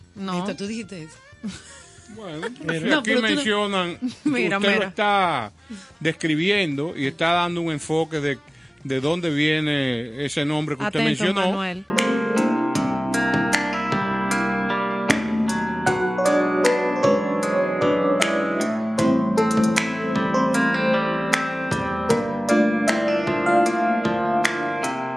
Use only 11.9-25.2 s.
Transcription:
Already playing: G1 G2 F3 G3 A3 A#3 D4 F4 G4 G#4 A4 A#4
11.96 A#3 C4 C5, finger snap, closed hi-hat
12.36 C3 A#3 D4 E4, closed hi-hat
12.75 C2 C3, kick, closed hi-hat
13.14 A#3, closed hi-hat
13.34 C2, kick
13.53 D4, finger snap, closed hi-hat
13.73 E4
13.92 C2 G3, kick
14.31 A#3, closed hi-hat
14.70 G3
15.09 D#2 B2 A3 C#4 D#4, finger snap, closed hi-hat
15.48 F#3, closed hi-hat
15.86 B1 B2 F#4 F#5, kick, closed hi-hat
16.18 C#5
16.25 G#3 D4 D5, closed hi-hat
16.64 B3 D4 B4, finger snap, closed hi-hat
16.96 C5
17.03 B1 E3 G#3 C#4 D4 F#4 C#5, kick
17.43 G#3, closed hi-hat
17.81 B1 E3 D4 D5, kick
18.20 G#3 E4 E5, finger snap, closed hi-hat
18.60 A2, closed hi-hat
18.98 A1 A2 G3 C4 E4 C5, kick, closed hi-hat
19.37 A3 C4 A4, closed hi-hat
19.51 closed hi-hat
19.57 A1, kick
19.64 closed hi-hat
19.76 E4, finger snap, closed hi-hat
20.16 A1 G3, kick
20.34 C4 C5
20.54 A#3, closed hi-hat
20.74 C4
20.94 G3
21.33 C4, finger snap, closed hi-hat
21.71 E2 G3, kick, closed hi-hat
22.09 G1 G2 A#3 A#4, kick, closed hi-hat
22.49 A3 A#3 D4 F4 D5, closed hi-hat
22.88 C4 E4 E5, finger snap, closed hi-hat
23.08 D4
23.27 G1 F3, kick
23.46 F4 F5
23.66 A#3, closed hi-hat
24.05 G1 F3, kick
24.44 A#3, finger snap, closed hi-hat
24.83 C3, closed hi-hat

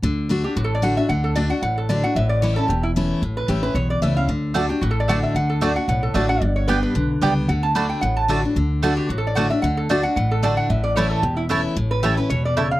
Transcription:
0.02 D2 D3
0.29 D3 A3 D4 F#4
0.43 D4 F#4 G4
0.56 A1 A2 F#4
0.64 A4
0.75 D5
0.82 D3 A3 D4 F#4 F#5
0.97 D4 F#4 E5
1.09 D2 D3 F#5
1.24 A4
1.35 D3 A3 D4 F#4 D5
1.50 D4 F#4 F#5
1.62 A1 A2 F#5
1.78 A4
1.89 D3 A3 D4 F#4 D5
2.04 D4 F#4 F#5
2.15 A1 A2 E5
2.29 D5
2.42 E3 A3 C#4 E4 C#5
2.56 C#4 E4 A4
2.68 E1 E2 G4
2.83 E4
2.96 E3 A3 C#4 E4
3.22 A1 A2
3.37 B4
3.48 A1 E3 A3 C#4 E4 G4
3.63 C#4 E4 B4
3.74 B1 E2 C#5
3.90 D5
4.02 C#2 E3 A3 C#4 E4 E5
4.17 C#4 E4 F5
4.28 D2 D3
4.54 D3 A3 D4 F#4 D5 A5
4.69 D4 F#4 G4
4.81 A1 A2 F#4
4.91 A4
5.00 D5
5.08 D3 A3 D4 F#4 D5 F#5 A5
5.23 E5
5.35 D2 D3 F#5
5.50 A4
5.61 D3 A3 D4 F#4 D5 A5
5.76 D4 F#4 F#5
5.88 B1 A2 F#5
6.03 A4
6.14 A1 D3 A3 D4 F#4 D5 A5
6.29 D4 F#4 F#5
6.41 G1 G2 D5
6.56 C#5
6.68 G3 B3 D4 G4 B4 D5 G5
6.83 B4
6.95 B1 D3
7.21 C#2 G3 B3 D4 G4 D5 G5
7.48 D2 D3 F#5
7.63 A5
7.75 D3 A3 D4 F#4 D5 A5 B5
7.89 G5
8.01 A1 A2 F#5
8.17 A5
8.28 D3 A3 D4 F#4 D5 A5
8.44 D4 F#4
8.56 D2 D3
8.82 D3 A3 D4 F#4 D5 A5
8.97 G4
9.09 A1 A2 F#4
9.18 A4
9.27 D5
9.35 D3 A3 D4 F#4 D5 F#5 A5
9.50 D4 F#4 E5
9.62 D2 D3 F#5
9.77 A4
9.89 D3 A3 D4 F#4 D5 A5
10.03 D4 F#4 F#5
10.16 A1 A2 F#5
10.31 A4
10.43 D3 A3 D4 F#4 D5 A5
10.57 F#5
10.70 A1 A2 E5
10.84 D5
10.96 E3 A3 C#4 E4 C#5 A5
11.11 A4
11.22 E1 E2 G4
11.37 E4
11.49 E3 A3 C#4 E4 C#5 A5
11.76 A1 A2
11.91 B4
12.03 E3 A3 C#4 E4 G4 C#5 A5
12.17 C#4 E4 B4
12.30 E1 B2 C#5
12.45 D5
12.57 C#3 A3 E4 C#5 E5 A5
12.71 F5

